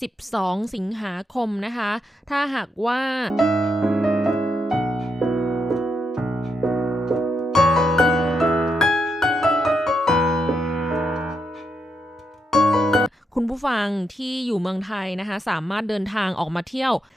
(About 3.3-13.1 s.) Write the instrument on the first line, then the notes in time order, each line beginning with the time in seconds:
grand piano
3.39 G#2 E5
3.82 G#3 C#4 E4
4.04 D#5
4.26 G#3 C#4 E4 E5
4.71 B1 F#5
5.21 B3 E4 F#4
5.70 B3 E4 F#4
6.17 B1
6.63 B3 D#4 F#4
7.11 B3 D#4 F#4
7.55 E2 C#5 C#6
7.76 B4 B5
7.98 B3 F#5 F#6
8.40 E4 G#4 E5 E6
8.81 G#5 G#6
9.22 F#5 F#6
9.43 E5 E6
9.65 D#5 D#6
9.87 C#5 C#6
10.07 E2 B4 B5
10.49 B3
10.90 D#4 A4
12.53 G#2 C#5 C#6
12.73 B4 B5
12.93 B3 F#5 F#6